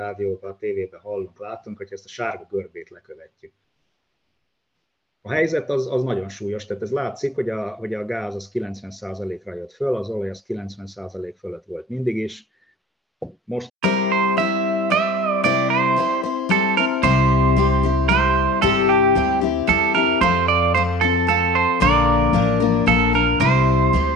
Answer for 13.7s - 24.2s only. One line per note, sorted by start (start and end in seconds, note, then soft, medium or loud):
13.83 14.37 C3 medium
13.83 14.37 G3 medium
13.83 14.38 C4 medium
13.83 14.39 E4 medium
13.83 14.11 A#4 medium
13.83 14.40 C5 medium
14.12 14.36 C5 medium
14.37 14.90 G3 soft
14.37 14.91 C4 medium
14.37 14.92 E4 medium
14.37 14.93 C5 medium
14.37 14.91 E5 medium
14.90 15.44 G3 medium
14.90 15.45 C4 medium
14.90 15.45 E4 medium
14.90 15.45 C5 medium
14.90 15.41 E5 medium
15.44 15.97 C3 medium
15.44 15.95 G3 medium
15.44 15.96 C4 medium
15.44 15.98 E4 medium
15.44 15.98 C5 medium
15.44 15.70 D5 medium
15.70 16.20 C5 medium
15.96 16.23 G3 medium
15.96 16.24 C4 soft
15.96 16.23 E4 medium
15.96 16.22 C5 medium
16.23 16.49 C4 soft
16.23 16.50 E4 soft
16.23 16.50 C5 soft
16.49 16.76 G3 medium
16.49 16.77 C4 medium
16.49 16.77 E4 medium
16.49 16.75 A4 medium
16.49 16.76 C5 medium
16.77 17.03 C4 soft
16.77 17.03 E4 soft
16.77 16.84 A#4 medium
16.77 17.03 C5 soft
17.03 18.45 C2 medium
17.03 17.56 C3 medium
17.03 17.55 G3 medium
17.03 17.57 C4 medium
17.03 17.57 E4 medium
17.03 17.57 G4 medium
17.03 18.06 C5 medium
17.57 17.83 G3 medium
17.57 17.84 C4 medium
17.57 17.83 E4 medium
17.57 17.82 G4 medium
17.83 18.09 C4 soft
17.83 18.10 E4 soft
17.83 18.10 G4 medium
18.09 18.61 G3 medium
18.09 18.62 C4 medium
18.09 18.62 E4 medium
18.09 18.63 G4 medium
18.09 18.62 C5 medium
18.62 19.10 G1 medium
18.62 19.15 C3 medium
18.62 19.14 G3 medium
18.62 19.16 C4 medium
18.62 19.16 E4 medium
18.62 19.16 G4 medium
18.62 18.90 A4 medium
18.89 19.39 G4 medium
19.15 19.61 D2 medium
19.15 19.42 G3 soft
19.15 19.43 C4 medium
19.15 19.42 E4 medium
19.15 19.40 G4 medium
19.41 19.67 C4 soft
19.41 19.68 E4 soft
19.41 19.68 G4 medium
19.67 20.14 E2 medium
19.67 19.95 G3 medium
19.67 19.95 C4 medium
19.67 19.95 E4 medium
19.67 19.93 G4 medium
19.67 19.94 A4 medium
19.94 20.21 C4 soft
19.94 20.22 E4 soft
19.94 20.21 G4 soft
19.94 20.20 A#4 medium
20.21 21.64 F2 medium
20.21 20.74 F3 medium
20.21 20.74 C4 medium
20.21 20.76 F4 medium
20.21 20.76 A4 medium
20.21 20.48 C5 loud
20.48 20.74 D5 medium
20.74 21.02 F3 soft
20.74 21.02 C4 medium
20.74 21.02 F4 medium
20.74 21.00 A4 medium
20.74 20.82 C5 medium
21.01 21.27 C4 soft
21.01 21.28 F4 soft
21.01 21.27 A4 medium
21.01 21.28 A4 soft
21.27 21.80 F3 medium
21.27 21.81 C4 medium
21.27 21.82 F4 medium
21.27 21.56 A4 medium
21.27 21.82 A4 medium
21.55 21.82 C5 medium
21.80 22.29 A#1 medium
21.80 22.34 A#2 medium
21.80 22.34 D3 medium
21.80 22.32 F3 medium
21.80 22.33 A#3 medium
21.80 22.34 D4 medium
21.80 22.34 A#4 medium
21.80 22.84 D5 medium
22.33 22.79 A1 medium
22.33 22.61 F3 medium
22.33 22.61 A#3 medium
22.33 22.60 D4 medium
22.33 22.59 A#4 medium
22.60 22.85 F3 soft
22.60 22.86 A#3 soft
22.60 22.87 D4 soft
22.60 22.87 A#4 medium
22.86 23.33 A#1 medium
22.86 23.14 F3 soft
22.86 23.14 A#3 medium
22.86 23.13 D4 medium
22.86 23.15 A4 medium
22.86 23.12 A#4 medium
23.13 23.40 F3 soft
23.13 23.40 A#3 soft
23.13 23.41 D4 soft
23.13 23.40 A#4 soft
23.13 23.40 A#4 medium
23.40 23.88 C2 medium
23.40 23.94 C3 medium
23.40 23.92 G3 medium
23.40 23.94 C4 medium
23.40 23.94 E4 medium
23.40 24.16 C5 medium
23.40 23.95 C5 medium
23.93 24.16 D2 medium
23.93 24.16 G3 medium
23.93 24.16 C4 medium
23.93 24.16 E4 medium
23.93 24.16 C5 medium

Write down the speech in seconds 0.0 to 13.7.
rádióban, a tévében hallunk, látunk, hogy ezt a sárga görbét lekövetjük. A helyzet az, az nagyon súlyos, tehát ez látszik, hogy a, hogy a gáz az 90%-ra jött föl, az olaj az 90% fölött volt mindig is, most